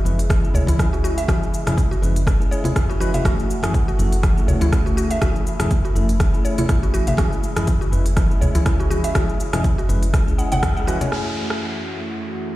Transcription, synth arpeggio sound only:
0.55 C#5
0.69 E4
0.93 F#4
1.04 F#4
1.18 E5
1.28 F#4
1.91 F#4
2.51 C#5
2.65 E4
2.90 F#4
3.00 F#4
3.14 E5
3.25 F#4
3.88 F#4
4.48 C#5
4.62 E4
4.86 F#4
4.97 F#4
5.11 E5
5.22 F#4
5.85 F#4
6.45 C#5
6.59 E4
6.83 F#4
6.94 F#4
7.08 E5
7.18 F#4
7.81 F#4
8.41 C#5
8.55 E4
8.80 F#4
8.90 F#4
9.04 E5
9.15 F#4
9.78 F#4
10.38 F#5
10.52 F#5
10.77 F#5
10.87 F#4
11.01 C#5

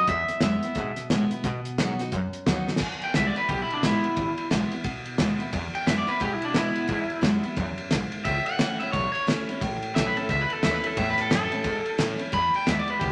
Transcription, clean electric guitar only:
0.09 E5
0.43 E5
3.04 G5
3.15 E5
3.27 D5
3.38 B4
3.49 G4
3.62 E4
3.73 D4
3.84 E4
5.75 G5
5.87 E5
5.98 D5
6.08 B4
6.22 G4
6.33 E4
6.45 D4
6.56 E4
8.25 E5
8.47 F#5
8.80 E5
8.92 C#5
9.12 C#5
9.95 E5
10.07 B4
10.17 A4
10.30 E5
10.41 B4
10.53 A4
10.64 E5
10.74 B4
10.86 A4
10.97 E5
11.10 B4
11.21 A4
11.32 A4
12.34 B5
12.56 G5
12.69 E5
12.79 D5
12.90 B4
12.99 G4

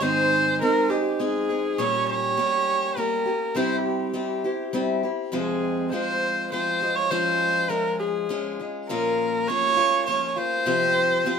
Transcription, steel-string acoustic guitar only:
0.00 G#2 D#3 G#3 C4 D#4 G#4
0.61 G#3 C4 D#4 G#4
0.90 G#3 C4 D#4 G#4
1.19 G#3 C4 D#4 G#4
1.49 G#3 C4 D#4 G#4
1.78 A#2 G3 A#3 C#4 G4
2.37 G3 A#3 C#4 G4
2.96 G3 A#3 C#4 G4
3.26 A#3 C#4 G4
3.55 C3 G3 C4 E4 G4
4.13 G3 C4 E4 G4
4.44 C4 E4 G4
4.73 G3 C4 E4 G4
5.03 C4 E4 G4
5.32 F2 C3 F3 G#3 C4 F4
5.92 F3 G#3 C4 F4
6.52 F3 G#3 C4 F4
6.81 F3 G#3 C4 F4
7.11 F3 G#3 C#4 F4
7.69 F3 G#3 C#4 F4
8.29 F3 G#3 C#4 F4
8.59 G#3 C#4 F4
8.89 A#2 F3 A#3 C#4 F4
9.48 F3 A#3 C#4 F4
9.77 A#3 C#4 F4
10.07 F3 A#3 C#4 F4
10.36 A#3 C#4 F4
10.66 C3 F3 C4 F4 G4
11.24 F3 C4 F4 G4

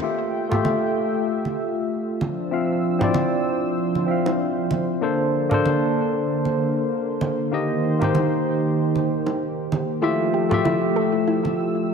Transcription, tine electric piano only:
0.01 A3 F4 G4 E5
0.49 A3 F4 G4
0.54 E5
2.51 C4 F4 E5 F5
2.99 C4 E4 F4
3.04 D5
4.06 C4 F4 E5
4.11 F5
5.01 A#3 D4 A4 C5
5.49 A#3 D4 A4
5.54 C5
7.52 A#3 D#4 G4 D#5
7.99 A#3 D#4 G4
8.04 C5
10.02 A3 F4 G4 E5
10.49 A3 F4 G4
10.54 E5

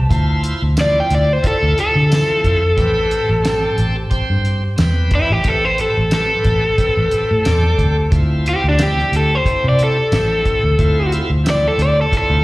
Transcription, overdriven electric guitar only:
Already playing: A5
0.81 D5
1.00 G5
1.15 D5
1.33 C5
1.47 A4
1.80 A4
5.15 E4
5.32 G4
5.48 A4
5.65 C5
5.81 A4
6.14 A4
8.49 G4
8.69 D4
8.83 G4
9.17 A4
9.35 C5
9.69 D5
9.84 A4
11.50 D5
11.68 A4
11.82 D5
12.01 A4
12.17 A4

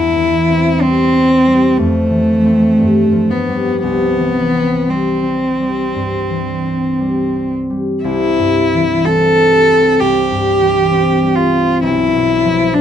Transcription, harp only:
Already playing: E2 G3 G4
0.16 E3
0.49 C4
0.82 G3
1.13 C4
1.46 G3
1.78 F2
2.10 E3
2.44 A3 C4
2.78 G2
3.12 F3
3.48 G3 B3
3.83 C2
4.19 E3
4.54 C4
4.89 G3
5.23 C4
5.60 G3
5.95 G2
6.30 E3
6.65 C4
7.00 G3
7.36 C4
7.70 G3
8.04 C2
8.38 G2
8.74 E3
9.09 C4
9.40 G3
9.71 C4
10.01 C2
10.31 G2
10.60 E3
10.91 C4
11.22 G3
11.54 C4
11.83 B1
12.15 B2
12.45 F3
12.75 D4

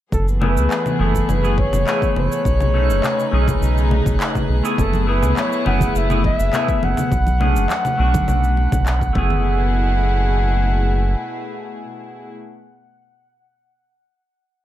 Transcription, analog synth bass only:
0.12 F#1
0.57 C#2
1.00 F#1
1.29 F#1
1.73 F#1
2.16 F#1
2.45 B1
2.90 F#1
3.33 B1
3.62 B1
4.06 B1
4.50 B1
4.78 F#1
5.23 C#2
5.66 F#1
5.95 F#1
6.40 F#1
6.83 F#1
7.12 B1
7.56 F#1
7.99 B1
8.28 B1
8.72 B1
9.16 F#1

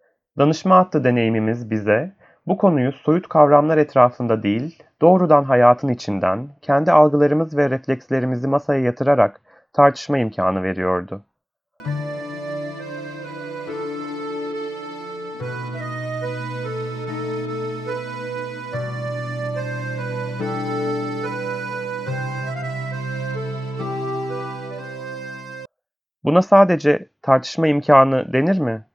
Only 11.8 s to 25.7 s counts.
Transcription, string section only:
11.83 F3 D4 E4
13.67 A4
15.39 B2 A3 D#4
18.71 E3 G3 D4
22.05 C3 E4

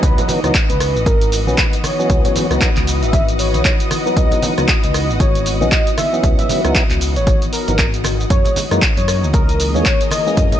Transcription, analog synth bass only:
0.03 C#2
0.44 C#2
0.70 C#2
0.96 G#1
1.47 B1
2.10 C#2
2.51 C#2
2.77 C#2
3.02 G#1
3.54 B1
4.17 C#2
4.58 C#2
4.83 C#2
5.09 G#1
5.61 B1
6.23 C#2
6.64 C#2
6.90 C#2
7.16 G#1
7.68 G#1
8.30 F#2
8.71 F#2
8.97 F#2
9.23 C#2
9.75 E2
10.37 F#2

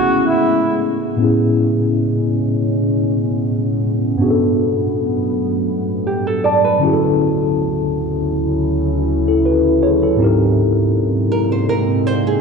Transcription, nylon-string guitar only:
6.07 G4
6.27 A4
6.44 D5
6.64 B4
11.32 A#4
11.52 C5
11.69 A#4
12.07 C5
12.27 G#4

